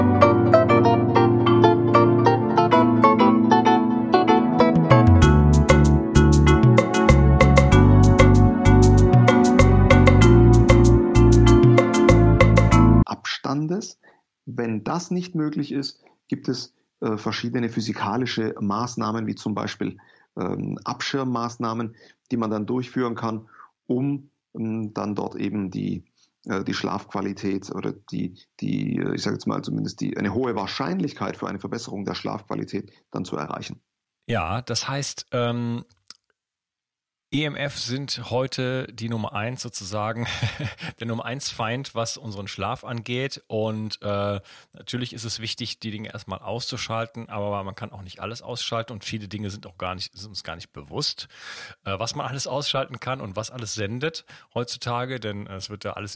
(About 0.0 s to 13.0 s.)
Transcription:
Already playing: G2 D3 F#3 G3 A3 B3 D4 F#4
0.21 A#2 F3 A3 C4 D4 F4 A#4 D5
0.54 C5 E5
0.69 A#2 A3 C4 D4 F4 A#4 D5
0.85 F4 A#4
1.15 A#2 A3 C4 D4 F4 G4 A#4
1.46 A#2 A3 C4 D4 F4
1.64 F4 A4
1.94 A#2 A3 C4 D4 F4 A#4 D5
2.26 G4 A#4
2.57 F4 A4
2.71 C#3 E3 A3 B3 C#4 E4 B4
3.04 A4 C#5
3.19 A3 B3 C#4 E4 G4 B4
3.51 F#4 A4
3.65 A3 B3 C#4 E4 F#4 A4
4.14 D4 F#4
4.28 A3 B3 C#4 E4 F#4 A4
4.59 E4 B4, high tom
4.76 mid tom
4.90 A3 B3 C#4 E4 A4 C#5, mid tom
5.07 floor tom
5.21 D2 F#3 A3 C#4 E4 F#4, shaker
5.53 shaker
5.69 D2 A3 C#4 E4 F#4, cross-stick, shaker
5.85 shaker
6.15 D2 A3 C#4 E4 F#4, shaker
6.33 shaker
6.47 A3 C#4 E4 F#4, shaker
6.63 mid tom
6.78 cross-stick, shaker
6.94 A3 C#4 E4 F#4, shaker
7.09 C#2, cross-stick, shaker
7.41 C#2, cross-stick, shaker
7.57 cross-stick, shaker
7.72 G1 G3 A3 B3 D4 F#4, shaker
8.03 shaker
8.19 G1 A3 B3 D4 F#4, cross-stick, shaker
8.35 shaker
8.65 G1 A3 B3 D4 F#4, shaker
8.83 shaker
8.98 shaker
9.13 mid tom
9.28 A3 B3 D4 F#4, cross-stick, shaker
9.44 shaker
9.59 F#1, cross-stick, shaker
9.90 F#1 A3 B3 D4 F#4, cross-stick, shaker
10.07 cross-stick, shaker
10.21 A#1 F3 A3 C4 D4 F4, shaker
10.53 shaker
10.69 A#1 A3 C4 D4 F4, cross-stick, shaker
10.85 shaker
11.15 A#1 A3 C4 D4 F4, shaker
11.32 shaker
11.46 A3 C4 D4 F4, shaker
11.63 mid tom
11.78 cross-stick, shaker
11.94 A3 C4 D4 F4, shaker
12.09 A1, cross-stick, shaker
12.41 A1, cross-stick, shaker
12.57 cross-stick, shaker
12.71 A1 C#3 E3 A3 B3 C#4 E4, shaker

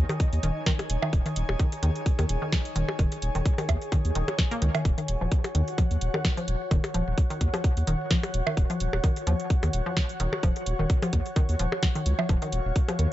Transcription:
Already playing: D#4 C#5 D#5 G#5
0.09 D#3, closed hi-hat, percussion blips
0.20 kick, closed hi-hat
0.33 D#2, closed hi-hat
0.43 D#1 D#3, closed hi-hat
0.66 D#3, kick, snare, closed hi-hat
0.79 closed hi-hat, percussion blips
0.90 D#1, closed hi-hat
1.02 D#3, percussion blips
1.13 D#1 G#4, kick, closed hi-hat
1.26 D#3, closed hi-hat
1.36 D#1, closed hi-hat
1.49 D#1, percussion blips
1.59 D#3, kick, closed hi-hat
1.72 closed hi-hat
1.83 D#2 D#3, closed hi-hat
1.96 closed hi-hat
2.06 kick, closed hi-hat
2.19 D#2 D#3, closed hi-hat, percussion blips
2.29 D#1, closed hi-hat
2.42 D#3
2.52 kick, snare, closed hi-hat
2.65 closed hi-hat
2.76 D#1 D#3, closed hi-hat
2.89 percussion blips
2.99 D#1 D#3, kick, closed hi-hat
3.12 closed hi-hat
3.22 D#1, closed hi-hat
3.35 D#1 D#3, closed hi-hat
3.46 kick, closed hi-hat
3.58 D#3, closed hi-hat, percussion blips
3.69 D#2, kick, closed hi-hat, percussion blips
3.82 closed hi-hat
3.92 D#3, kick, closed hi-hat
4.05 D#2, closed hi-hat
4.15 D#1 D#3, closed hi-hat
4.28 closed hi-hat, percussion blips
4.39 kick, snare, closed hi-hat
4.51 A#3, closed hi-hat
4.62 C#2 D#3, closed hi-hat
4.75 D#3, closed hi-hat, percussion blips
4.85 D#1 F#4 F#5, kick, closed hi-hat
4.98 D#3, closed hi-hat
5.08 D#1, closed hi-hat
5.21 D#1 F3
5.32 F#5, kick, closed hi-hat
5.44 closed hi-hat, percussion blips
5.55 D#2 D#3, closed hi-hat
5.68 closed hi-hat
5.78 F3, kick, closed hi-hat
5.91 D#2, closed hi-hat
6.01 D#1, closed hi-hat
6.14 D#3, percussion blips
6.25 kick, snare, closed hi-hat
6.37 F3, closed hi-hat
6.48 D#1, closed hi-hat
6.71 D#1 D#3, kick, closed hi-hat
6.84 closed hi-hat, percussion blips
6.94 D#1 F3, closed hi-hat
7.07 D#1
7.18 kick, closed hi-hat
7.30 D#3, closed hi-hat
7.41 D#2, kick, closed hi-hat
7.54 F3, closed hi-hat, percussion blips
7.64 kick, closed hi-hat
7.77 D#2, closed hi-hat
7.87 D#1 D#3, closed hi-hat
8.11 F3, kick, snare, closed hi-hat
8.23 closed hi-hat, percussion blips
8.34 D#1, closed hi-hat
8.47 D#3, percussion blips
8.57 D#1, kick, closed hi-hat
8.70 F3, closed hi-hat
8.80 D#1, closed hi-hat
8.93 D#1, percussion blips
9.04 D#3, kick, closed hi-hat
9.16 closed hi-hat
9.27 D#2 F3, closed hi-hat
9.40 closed hi-hat
9.50 kick, closed hi-hat
9.63 D#2 D#3, closed hi-hat, percussion blips
9.73 D#1, closed hi-hat
9.86 F3
9.97 kick, snare, closed hi-hat
10.09 closed hi-hat
10.20 D#1 D#3, closed hi-hat
10.33 percussion blips
10.43 D#1 F3, kick, closed hi-hat
10.56 closed hi-hat
10.66 D#1, closed hi-hat
10.79 D#1 D#3
10.90 kick, closed hi-hat
11.02 F3, closed hi-hat, percussion blips
11.13 D#2, kick, closed hi-hat
11.26 closed hi-hat
11.36 D#3, kick, closed hi-hat
11.49 D#2, closed hi-hat
11.59 D#1 F3, closed hi-hat
11.72 percussion blips
11.83 kick, snare, closed hi-hat
11.95 D#3, closed hi-hat
12.06 C#2, closed hi-hat
12.19 F3, percussion blips
12.29 D#1 F3 F5, kick, closed hi-hat
12.42 D#3, closed hi-hat
12.52 D#1, closed hi-hat
12.65 D#1
12.76 kick, closed hi-hat
12.88 F3, closed hi-hat, percussion blips
12.99 D#2 D#3, closed hi-hat

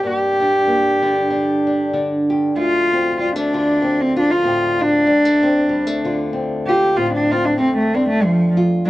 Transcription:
Already playing: D4
0.03 G2 A#3 G4
0.40 D4
0.67 A#3
1.02 D3 D4
1.30 D4
1.67 D4
1.93 D3 D4
2.30 G4
2.56 D2 A3 F4
2.92 C4
3.19 G3 F4
3.36 A3 D4
3.54 D3 F4
3.82 C4
4.02 C4
4.16 D4 F4
4.32 F4
4.43 A2 C4
4.79 D4 F4
5.06 D2 G3
5.25 A3
5.43 C4
5.69 G3
5.87 A3
6.04 D3 F4
6.33 C4
6.67 F4 G4
6.96 A2 C4 F4
7.14 D4
7.32 C4 F4
7.45 D4
7.58 F2 A3 C4
7.78 A3
7.95 C4 D4
8.09 A3
8.22 F3 A3
8.57 F4
8.85 G3 D4

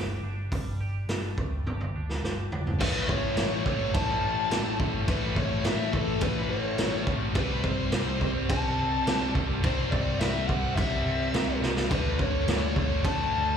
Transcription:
Already playing: G1 A3 D4 G4
0.22 G1 D4
0.52 G1 G3, kick, open hi-hat
0.79 G1 G4
1.08 G1 D4, snare, open hi-hat
1.38 D2 A3, kick
1.66 G1 G4, high tom
1.81 high tom
1.94 D2 D4
2.09 snare
2.22 G1 G4, snare
2.52 G1 D4, floor tom
2.67 floor tom
2.80 A1 A2 E3 A3 A4 B4 C#5 E5, kick, crash
3.08 C#5, kick
3.36 A1 A2 E3 A3, snare, crash
3.66 A1 A2 E3 A3 C#5, kick
3.94 A1 A2 E3 A3 A5, kick, crash
4.23 A1
4.50 A1 A2 E3 A3, snare, crash
4.79 A1 A2 E3 A3, kick
5.08 A1 A2 E3 A3 B4, kick, crash
5.36 A1 C#5, kick
5.51 C#5
5.64 A1 A2 E3 A3 E5, snare, crash
5.93 A1 A2 E3 A3 A4, kick
6.21 A1 A2 E3 A3 B4, kick, crash
6.50 A1 C#5
6.78 A1 A2 E3 A3, snare, crash
7.07 A1 A2 E3 A3, kick
7.35 C2 C3 G3 C4 G4 B4, kick, crash
7.64 C5, kick
7.92 C2 C3 G3 C4, snare, crash
8.21 C2 C3 G3 C4 C5, kick
8.49 C2 C3 G3 C4 A5, kick, crash
8.78 C2
9.06 C2 C3 G3 C4, snare, crash
9.35 C2 C3 G3 C4, kick
9.63 C2 C3 G3 C4 C5, kick, crash
9.91 C2 D5, kick
10.19 C2 C3 G3 C4 E5, snare, crash
10.48 C2 C3 G3 C4 F#5, kick
10.75 C2 C3 G3 C4 E5, kick, crash
11.05 C2
11.34 C2 C3 G3 C4, snare, crash
11.62 C2 C3 G3 C4, snare
11.76 snare
11.90 D2 D3 A3 D4 A4 B4 F#5, kick, crash
12.19 C#5, kick
12.47 D2 D3 A3 D4, snare, crash
12.76 D2 D3 A3 D4 C#5, kick
13.04 D2 D3 A3 D4 A5, kick, crash
13.32 D2

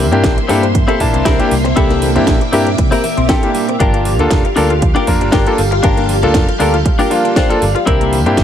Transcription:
Already playing: C2 A#3 E5 C6
0.12 G2 A#3 C4 D4 E4 G4, closed hi-hat
0.24 A#1 E3, kick, snare, closed hi-hat
0.37 E4, muted clean electric guitar stroke, closed hi-hat
0.48 G2 G3 A#3 C4 D4 E4 G4 A4, snare, open hi-hat
0.63 C4, closed hi-hat
0.74 E3, muted clean electric guitar stroke, kick, closed hi-hat
0.88 A#3 C4 E4 G4 A4, closed hi-hat
1.00 A#2 E3 A#3 D4 E4 A5, kick, open hi-hat
1.13 C2 C4, muted clean electric guitar stroke, closed hi-hat
1.25 C2 E3 C4 E4 G4 A#4, kick, snare, closed hi-hat
1.39 A#3 D4 E4 G4, closed hi-hat
1.51 C2 G3, open hi-hat
1.64 C4, muted clean electric guitar stroke, closed hi-hat
1.76 E3 A#3 C4 D4 E4 G4 A4 D6, kick, closed hi-hat
1.90 A#3, snare, closed hi-hat
2.02 E3, open hi-hat
2.15 G2 A#3 C4 D4 E4 G4, closed hi-hat
2.27 A#1 E3, kick, snare, closed hi-hat
2.41 E4, muted clean electric guitar stroke, closed hi-hat
2.52 G2 G3 A#3 C4 D4 E4 G4 A#4, open hi-hat
2.66 C4, closed hi-hat
2.78 C3 E3, muted clean electric guitar stroke, kick, closed hi-hat
2.91 A#3 C4 E4 G4 A#4, open hi-hat
3.04 E3 E5, open hi-hat
3.17 A#1 C4, muted clean electric guitar stroke, closed hi-hat
3.29 E3 C4 E4 G4 A4 G5, kick, snare, closed hi-hat
3.43 A#3 D4 E4 G4, closed hi-hat
3.55 G3, open hi-hat
3.68 C4, muted clean electric guitar stroke, closed hi-hat
3.80 G1 F3 A#3 D4 F4 G4 A#4 F5 A5, kick, closed hi-hat
3.94 A#3, closed hi-hat
4.05 F3, open hi-hat
4.19 D2 A#3 D4 F4 A4, closed hi-hat
4.30 F1 F3, kick, snare, closed hi-hat
4.45 F4, muted clean electric guitar stroke, closed hi-hat
4.56 D2 G3 A#3 D4 F4 G4 A4 A#4, snare, open hi-hat
4.70 F4, closed hi-hat
4.82 F3, muted clean electric guitar stroke, kick, closed hi-hat
4.95 A#3 D4 F4 G4 A#4, closed hi-hat
5.07 F2 F3 A#3 D4 F4 A#4, kick, open hi-hat
5.20 G1 D4, muted clean electric guitar stroke, closed hi-hat
5.32 G1 F3 D4 F4 G4 A#4, kick, snare, closed hi-hat
5.46 A#3 D4 F4 A4, closed hi-hat
5.58 G1 G3, open hi-hat
5.71 F4, muted clean electric guitar stroke, closed hi-hat
5.83 G1 F3 A#3 D4 F4 G4 A#4 A5, kick, closed hi-hat
5.97 A#3, snare, closed hi-hat
6.09 F3, open hi-hat
6.23 D2 A#3 D4 F4 A4, closed hi-hat
6.34 F1 F3, kick, snare, closed hi-hat
6.48 F4, muted clean electric guitar stroke, closed hi-hat
6.60 D2 G3 A#3 D4 F4 G4 A4 A#4, open hi-hat
6.74 F4, closed hi-hat
6.85 F3, muted clean electric guitar stroke, kick, closed hi-hat
6.99 A#3 D4 F4 G4 A#4, open hi-hat
7.10 F3 A#3 D4 F4 F5, open hi-hat
7.24 D4, muted clean electric guitar stroke, closed hi-hat
7.36 F3 D4 F4 G4 C5 D5, kick, snare, closed hi-hat
7.49 A#3 D4 F4 A4, closed hi-hat
7.62 G1 G3, open hi-hat
7.75 F4, muted clean electric guitar stroke, closed hi-hat
7.86 C2 E3 A#3 C4 D4 E4 G4 A#4 E5 C6, kick, closed hi-hat
8.01 A#3, closed hi-hat
8.12 E3, open hi-hat
8.26 G2 A#3 C4 D4 E4 G4, closed hi-hat
8.37 A#1 E3, kick, snare, closed hi-hat

